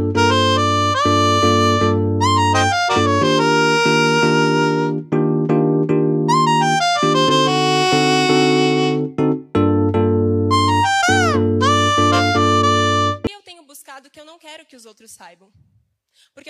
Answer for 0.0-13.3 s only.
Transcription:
0.15 0.90 G2 medium
0.15 0.90 A#3 medium
0.15 0.90 D4 medium
0.15 0.89 F4 medium
0.15 0.90 A4 medium
0.15 0.32 A#4 loud
0.31 0.59 C5 loud
0.57 0.92 D5 medium
0.95 1.92 D5 loud
1.05 1.37 G2 medium
1.05 1.37 A#3 medium
1.05 1.37 D4 medium
1.05 1.37 F4 medium
1.05 1.37 A4 medium
1.43 1.75 G2 medium
1.43 1.75 A#3 medium
1.43 1.75 D4 medium
1.43 1.75 F4 medium
1.43 1.75 A4 medium
1.81 2.66 G2 medium
1.81 2.66 A#3 medium
1.81 2.66 D4 medium
1.81 2.66 F4 medium
1.81 2.66 A4 medium
2.21 2.40 C6 loud
2.38 2.54 A#5 medium
2.54 2.62 C5 medium
2.54 2.61 D#5 medium
2.54 2.74 G5 medium
2.72 2.88 F5 medium
2.89 2.98 F#4 medium
2.89 2.96 A#4 medium
2.89 3.08 D5 medium
2.96 3.17 G2 medium
2.96 3.17 A#3 medium
2.96 3.17 D4 medium
2.96 3.17 F4 medium
2.96 3.17 A4 medium
3.06 3.25 C#5 medium
3.21 3.74 D#3 medium
3.21 3.74 A#3 medium
3.21 3.75 D4 medium
3.21 3.74 F4 medium
3.21 3.74 G4 medium
3.21 3.41 C5 medium
3.40 4.88 A#4 loud
3.85 4.17 D#3 medium
3.85 4.17 A#3 medium
3.85 4.17 D4 medium
3.85 4.17 F4 medium
3.85 4.17 G4 medium
4.22 4.97 D#3 medium
4.22 4.97 A#3 medium
4.22 4.97 D4 medium
4.22 4.97 F4 medium
4.22 4.97 G4 medium
5.12 5.44 D#3 medium
5.12 5.44 A#3 medium
5.12 5.44 D4 medium
5.12 5.44 F4 medium
5.12 5.44 G4 loud
5.49 5.82 D#3 loud
5.49 5.82 A#3 medium
5.49 5.82 D4 medium
5.49 5.82 F4 medium
5.49 5.82 G4 loud
5.89 6.73 D#3 medium
5.89 6.73 A#3 medium
5.89 6.73 D4 medium
5.89 6.73 F4 medium
5.89 6.73 G4 medium
6.29 6.44 C6 loud
6.47 6.64 A#5 medium
6.63 6.78 G5 loud
6.80 6.99 F5 loud
6.97 7.12 D5 medium
7.03 7.24 D#3 medium
7.03 7.24 A#3 medium
7.03 7.24 D4 medium
7.03 7.24 F4 medium
7.03 7.24 G4 medium
7.14 7.29 C5 loud
7.28 7.81 D3 medium
7.28 7.81 C4 medium
7.28 7.81 D#4 medium
7.28 7.81 F#4 medium
7.28 7.81 A4 medium
7.28 7.49 C5 loud
7.48 8.95 F#4 loud
7.92 8.23 D3 medium
7.92 8.23 C4 medium
7.92 8.24 D#4 medium
7.92 8.24 F#4 medium
7.92 8.24 A4 medium
8.29 9.03 D3 medium
8.29 9.03 C4 medium
8.29 9.03 D#4 medium
8.29 9.04 F#4 medium
8.29 9.04 A4 loud
9.18 9.31 D3 medium
9.18 9.31 C4 medium
9.18 9.31 D#4 medium
9.18 9.31 F#4 medium
9.18 9.31 A4 loud
9.55 9.88 G2 loud
9.55 9.88 A#3 medium
9.55 9.88 D4 medium
9.55 9.88 F4 medium
9.55 9.88 A4 loud
9.94 10.78 G2 medium
9.94 10.79 A#3 medium
9.94 10.79 D4 medium
9.94 10.79 F4 medium
9.94 10.78 A4 loud
10.52 10.71 C6 loud
10.70 10.87 A#5 medium
10.85 11.00 G5 loud
11.02 11.34 G5 loud
11.08 11.30 G2 medium
11.08 11.30 A#3 medium
11.08 11.30 D4 medium
11.08 11.30 F4 medium
11.08 11.30 A4 medium
11.34 11.87 G2 medium
11.34 11.87 A#3 medium
11.34 11.87 D4 medium
11.34 11.87 F4 medium
11.34 11.87 A4 medium
11.62 12.10 D5 loud
11.97 12.29 G2 medium
11.97 12.29 A#3 medium
11.97 12.29 D4 medium
11.97 12.29 F4 medium
11.97 12.29 A4 medium
12.12 12.19 C5 medium
12.12 12.19 D5 medium
12.12 12.39 F5 medium
12.35 13.09 G2 medium
12.35 13.09 A#3 medium
12.35 13.09 D4 medium
12.35 13.09 F4 medium
12.35 13.09 A4 medium
12.35 12.61 D5 medium
12.63 13.11 D5 medium

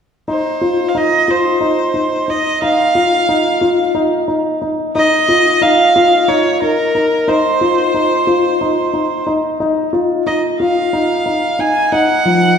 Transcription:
0.28 0.58 D#4 medium
0.28 0.90 C5 medium
0.61 0.91 F4 medium
0.89 0.99 F5 soft
0.95 1.25 D#4 medium
0.95 1.32 D#5 medium
1.28 1.58 F4 medium
1.28 2.31 C5 medium
1.61 1.91 D#4 medium
1.94 2.24 D#4 medium
2.28 2.58 D#4 medium
2.28 2.62 D#5 medium
2.62 2.91 D#4 medium
2.62 3.92 F5 medium
2.95 3.25 F4 medium
3.29 3.58 D#4 medium
3.61 3.91 F4 medium
3.95 4.24 D#4 medium
4.28 4.58 D#4 medium
4.62 4.91 D#4 medium
4.95 5.25 D#4 medium
4.95 5.64 D#5 medium
5.29 5.58 F4 medium
5.62 5.91 D#4 medium
5.62 6.30 F5 medium
5.96 6.25 F4 medium
6.28 6.58 D#4 medium
6.28 6.62 C#5 medium
6.62 6.91 D#4 medium
6.62 7.30 A#4 medium
6.95 7.24 D#4 medium
7.28 7.57 D#4 medium
7.28 9.28 C5 medium
7.61 7.90 F4 medium
7.94 8.24 D#4 medium
8.27 8.57 F4 medium
8.61 8.90 D#4 medium
8.94 9.23 D#4 soft
9.27 9.56 D#4 medium
9.60 9.90 D#4 medium
9.93 10.22 F4 medium
10.27 10.56 D#4 medium
10.27 10.42 D#5 medium
10.60 10.89 F4 medium
10.60 11.62 F5 medium
10.93 11.22 D#4 medium
11.26 11.55 D#4 medium
11.59 11.88 D#4 medium
11.59 11.93 G#5 medium
11.92 12.22 D#4 medium
11.92 12.58 F#5 medium
12.25 12.55 F3 medium

